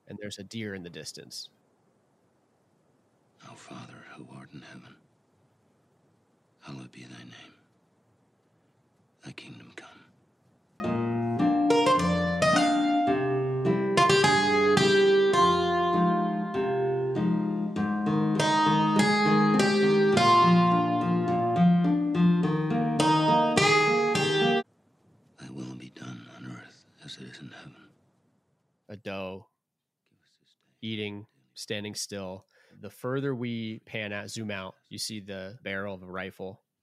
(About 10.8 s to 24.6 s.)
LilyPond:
<<
  \new Staff \with { instrumentName = "Twelve-string acoustic guitar" } { \time 4/4 \key f \minor \tempo 4 = 105 r4. bes'16 c''16 d''8. ees''16 f''4 | r4. f'16 g'16 aes'4 g'4 | f'2. r4 | \key bes \dorian r4 ees'4 aes'4 g'4 |
f'2. r4 | r4 ees'4 aes'4 g'4 | }
  \new Staff \with { instrumentName = "Nylon-string guitar" } { \clef bass \time 4/4 \key f \minor bes,4 <bes c' d'>4 f,4 <bes c' d'>4 | c4 <g c' e'>4 g,4 <g c' e'>4 | f,4 <f aes ees'>4 c4 <f aes ees'>4 | \key bes \dorian aes,8 ees8 aes8 ees8 aes8 ees8 c'8 ees8 |
bes,8 f8 d'8 f8 bes,8 f8 d'8 f8 | ees8 bes8 ees8 bes8 ees8 bes8 ees8 bes8 | }
>>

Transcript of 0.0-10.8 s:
and there's a deer in the distance. Our Father who art in heaven, hallowed be thy name. Thy kingdom come.